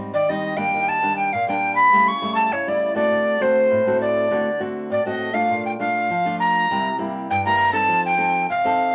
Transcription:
Already playing: nylon-string guitar G#2 G3 C4 D#4
0.13 nylon-string guitar D#3, recorder D5
0.29 nylon-string guitar G3 C4 D#4, recorder D#5
0.57 nylon-string guitar G3 A#3 D4, recorder G5
0.74 nylon-string guitar D#3
0.89 recorder A5
1.02 nylon-string guitar G3 A#3 D4
1.16 recorder G5
1.33 nylon-string guitar A#2, recorder F5
1.48 nylon-string guitar G3 A#3 D4, recorder G5
1.75 recorder B5
1.92 nylon-string guitar C#3 G3 A3 E4
2.08 recorder C#6
2.22 nylon-string guitar G3 A3 E4
2.35 recorder A5
2.52 nylon-string guitar C#3, recorder C#5
2.67 nylon-string guitar G3 A3 E4, recorder D5
2.95 nylon-string guitar A3 C4 F#4, recorder D5
3.11 nylon-string guitar D3
3.40 nylon-string guitar A3 C4 F#4, recorder C5
3.71 nylon-string guitar A2
3.86 nylon-string guitar A3 C4 F#4
4.01 recorder D5
4.31 nylon-string guitar D3 A3 C4 F#4
4.59 nylon-string guitar A3 C4 F#4
4.90 nylon-string guitar A2, recorder D5
5.05 nylon-string guitar A3 C4 F#4, recorder D#5
5.33 nylon-string guitar A3 D4 F4, recorder F5
5.50 nylon-string guitar A#2
5.66 recorder G5
5.79 nylon-string guitar A3 D4 F4, recorder F5
6.10 nylon-string guitar F3
6.25 nylon-string guitar A3 D4 F4
6.40 recorder A#5
6.70 nylon-string guitar C3 G3 A#3 E4
6.98 nylon-string guitar G3 A#3 E4
7.30 nylon-string guitar G2, recorder G5
7.45 nylon-string guitar G3 A#3 E4, recorder A#5
7.72 nylon-string guitar C4 D#4 A4, recorder A5
7.89 nylon-string guitar F3
8.06 recorder G5
8.18 nylon-string guitar C4 D#4 A4
8.49 nylon-string guitar C3, recorder F5
8.65 nylon-string guitar C4 D#4 A4

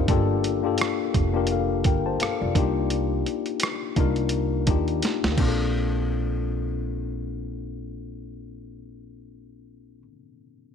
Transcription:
Already playing: tine electric piano D#4 F4 G4 A#4 D5
0.08 upright bass G1, tine electric piano A#3 D4 F4 G4 A4, kick, closed hi-hat
0.44 closed hi-hat
0.63 tine electric piano A#3 D4 F4 G4 A4
0.78 cross-stick, closed hi-hat
1.14 upright bass F1, kick, closed hi-hat
1.33 tine electric piano A#3 D4 F4 G4 A#4
1.47 closed hi-hat
1.51 tine electric piano A4 F5
1.84 upright bass G1, tine electric piano A#4 G5, kick, closed hi-hat
2.06 tine electric piano C5 A5
2.20 tine electric piano A4 F5, muted upright bass stroke, cross-stick, closed hi-hat
2.41 upright bass F1, tine electric piano F4 D5
2.55 upright bass C2, tine electric piano A#3 D4 D#4 F4 G4, kick, closed hi-hat
2.90 closed hi-hat
3.26 closed hi-hat
3.46 closed hi-hat
3.60 cross-stick, closed hi-hat
3.96 upright bass C2, tine electric piano A#3 D4 D#4 F4, kick, closed hi-hat
4.00 tine electric piano A#4
4.16 closed hi-hat
4.29 closed hi-hat
4.66 upright bass D#2, tine electric piano A#3 D4 D#4 F4 G4, kick, closed hi-hat
4.88 closed hi-hat
5.02 snare, closed hi-hat
5.24 upright bass D2, snare
5.32 tine electric piano A#3 C4
5.38 upright bass A#1, tine electric piano D4, kick, crash
5.43 tine electric piano F4
5.48 tine electric piano A4

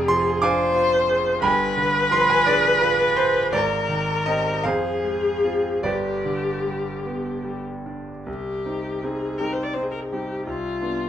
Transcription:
Already playing: grand piano F1 F2 C3 D5 F5 G#5, viola G#4
0.08 grand piano F3 C6
0.42 grand piano D4 F5 G#5 D6, viola C5
0.76 grand piano F4
1.10 grand piano G#4
1.41 grand piano G1 G2 G5 G#5 B5, viola B4
1.77 grand piano D3
2.11 grand piano F3 C6
2.20 grand piano B5
2.30 grand piano G#5
2.39 grand piano B5
2.46 grand piano D4 G#4 B4 D5
2.81 grand piano F4 B4
3.16 grand piano G#4 C5
3.52 grand piano G#1 G#2 D5, viola A#4
3.89 grand piano D#3
4.26 grand piano C4 G4 D#5
4.63 grand piano F2 G#4 C5 F5, viola G#4
5.04 grand piano G#3
5.45 grand piano C4 F4
5.83 grand piano G1 G2 G4 B4 D5
5.88 viola G4
6.25 grand piano D3
6.66 grand piano G3
7.06 grand piano B3
7.45 grand piano G3
7.86 grand piano D4
8.26 grand piano C2, viola G4
8.65 grand piano C4 D#4
9.04 grand piano G3 C4 D#4, viola G#4
9.38 grand piano G3 C4 D#4, viola A#4
9.52 viola C5
9.63 viola D5
9.73 grand piano C4 D#4, viola C5
9.82 viola G#4
9.91 viola A#4
10.01 viola G#4
10.12 grand piano G3 C4 D#4, viola G4
10.46 grand piano C2, viola F4
10.82 grand piano B3 D4

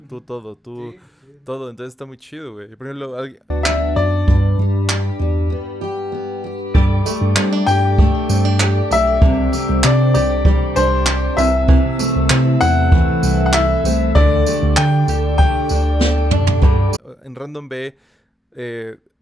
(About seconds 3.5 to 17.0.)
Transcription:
Already playing: tine electric piano D2, steel-string acoustic guitar F#3 B3 D4 F#4, upright piano D5
3.63 steel-string acoustic guitar D4, upright piano E5, clap
3.96 tine electric piano F#2, steel-string acoustic guitar F#4, upright piano D5
4.28 steel-string acoustic guitar G2, tine electric piano G2, kick
4.58 tine electric piano G2, steel-string acoustic guitar G3
4.89 steel-string acoustic guitar G4, clap
5.19 tine electric piano E2, steel-string acoustic guitar G3
5.50 steel-string acoustic guitar B3
5.81 steel-string acoustic guitar G4
6.12 steel-string acoustic guitar B3
6.44 steel-string acoustic guitar G4
6.74 tine electric piano G2, five-string banjo G3, steel-string acoustic guitar G3, tonewheel organ A4 D5 G5 D6, kick
7.06 steel-string acoustic guitar A3, five-string banjo A3, tambourine
7.21 tine electric piano G2
7.36 tine electric piano G3, five-string banjo C4, steel-string acoustic guitar D4, clap
7.52 five-string banjo D4
7.66 tine electric piano G2, five-string banjo G4, steel-string acoustic guitar G4, upright piano G5, tambourine
7.98 five-string banjo A3, steel-string acoustic guitar A3, kick
8.29 tine electric piano G2, five-string banjo C4, steel-string acoustic guitar D4, tambourine
8.45 five-string banjo D4
8.60 five-string banjo G4, steel-string acoustic guitar G4, clap
8.91 tine electric piano B1, steel-string acoustic guitar A3, five-string banjo D4, upright piano E5, tambourine
9.21 tine electric piano C2, steel-string acoustic guitar C3, five-string banjo D3, tonewheel organ C5, kick
9.52 five-string banjo G3, steel-string acoustic guitar C4, tambourine
9.68 tine electric piano C2
9.83 tine electric piano C3, five-string banjo D4, steel-string acoustic guitar D4, upright piano D5, clap
10.14 tine electric piano C2, five-string banjo G4, steel-string acoustic guitar G4, upright piano D5, tambourine
10.45 five-string banjo G3, steel-string acoustic guitar G3, kick
10.76 tine electric piano C2, steel-string acoustic guitar D4, five-string banjo D4, upright piano C5, tambourine
11.06 steel-string acoustic guitar G4, five-string banjo G4, clap
11.37 tine electric piano C2, steel-string acoustic guitar C3, five-string banjo E3, upright piano E5, tonewheel organ E5 A5 E6, tambourine
11.68 steel-string acoustic guitar C3, five-string banjo E3, kick
11.99 steel-string acoustic guitar A3, five-string banjo A3, tambourine
12.15 tine electric piano C2
12.30 tine electric piano C3, five-string banjo C4, steel-string acoustic guitar E4, clap
12.61 tine electric piano E2, five-string banjo E4, steel-string acoustic guitar A4, upright piano F#5, tambourine
12.92 steel-string acoustic guitar E3, five-string banjo A3, kick
13.23 tine electric piano C2, five-string banjo C4, steel-string acoustic guitar E4, tambourine
13.46 upright piano F#5
13.53 five-string banjo E4, steel-string acoustic guitar A4, upright piano E5, clap
13.85 tine electric piano C2, steel-string acoustic guitar A3, five-string banjo C4, tambourine
14.15 tine electric piano D2, steel-string acoustic guitar D3, five-string banjo D3, tonewheel organ A4 D5 G5 D6, upright piano D5, kick
14.46 steel-string acoustic guitar G3, five-string banjo A3, tambourine
14.62 tine electric piano D2
14.77 tine electric piano D3, steel-string acoustic guitar D4, five-string banjo D4, upright piano G5, clap
15.08 tine electric piano D2, five-string banjo G4, steel-string acoustic guitar A4, tambourine
15.38 steel-string acoustic guitar G3, five-string banjo A3, upright piano G5, kick
15.69 tine electric piano D2, steel-string acoustic guitar D4, five-string banjo D4, tambourine
16.00 five-string banjo G4, steel-string acoustic guitar A4, snare
16.31 tine electric piano F#2, five-string banjo D4, mid tom
16.47 floor tom
16.62 tine electric piano G2, five-string banjo D3, steel-string acoustic guitar G3, kick
16.93 steel-string acoustic guitar A3, tambourine

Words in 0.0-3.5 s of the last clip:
tú todo, tú todo. Entonces está muy chido, güey. Por ejemplo,